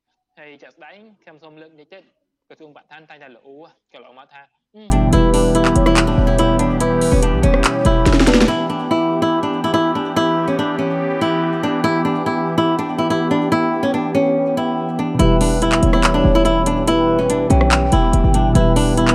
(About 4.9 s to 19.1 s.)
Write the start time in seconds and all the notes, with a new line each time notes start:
Already playing: G1 E3 B3 G4 G5
4.90 B2 E3 G3 D4, closed hi-hat
4.94 E4
5.07 B2 E3
5.13 E1 E3 G3 B3 E4 G4 B4, closed hi-hat
5.18 E4
5.34 D4, open hi-hat
5.55 E4, closed hi-hat
5.65 clap
5.76 E1 C#5, closed hi-hat
5.86 E4, cross-stick
5.97 clap, closed hi-hat
6.07 D4
6.18 E1
6.27 E4
6.39 E4, closed hi-hat
6.59 D4, closed hi-hat
6.80 E4 B4, closed hi-hat
7.01 open hi-hat
7.11 E1 C#4
7.22 D4, closed hi-hat
7.33 B1
7.43 E1 C#4 C#5, closed hi-hat
7.54 cross-stick
7.64 clap, closed hi-hat
7.85 E1 E4, closed hi-hat
8.06 E1, snare, closed hi-hat
8.13 snare
8.20 snare
8.27 D4 B4, snare, closed hi-hat
8.34 snare
8.41 snare
8.48 E3 B3 E4 G4
8.70 D4
8.91 E4
9.22 E4
9.43 D4
9.64 E4
9.74 E4
9.95 D4
10.16 E4
10.48 C#4
10.59 D4
10.79 C#4
11.21 E4
11.63 D4
11.84 E4
12.05 D4
12.26 E4
12.58 E4
12.79 D4
12.98 E4
13.10 E4
13.31 D4
13.52 E4
13.83 C#4
13.94 D4
14.15 C#4
14.57 E4
14.99 D4
15.15 B2 E3
15.19 E1 E3 G3 E4 B4, closed hi-hat
15.25 E4
15.41 D4, open hi-hat
15.62 E4, closed hi-hat
15.72 clap
15.83 E1 C#5, closed hi-hat
15.93 E4, cross-stick
16.04 clap, closed hi-hat
16.14 D4
16.25 E1
16.35 E4
16.45 E4, closed hi-hat
16.66 D4, closed hi-hat
16.87 E4 B4, closed hi-hat
17.19 C#4
17.30 D4, closed hi-hat
17.50 B1 C#4 G5, closed hi-hat
17.61 cross-stick
17.71 clap, closed hi-hat
17.92 E1 E4, closed hi-hat
18.13 E1, closed hi-hat
18.24 G1
18.32 B2 E3 G3 D4, closed hi-hat
18.37 E4
18.50 B2 E3
18.55 E1 E3 G3 B3 E4 G4 B4, closed hi-hat
18.61 E4
18.76 D4, open hi-hat
18.97 E4, closed hi-hat
19.08 clap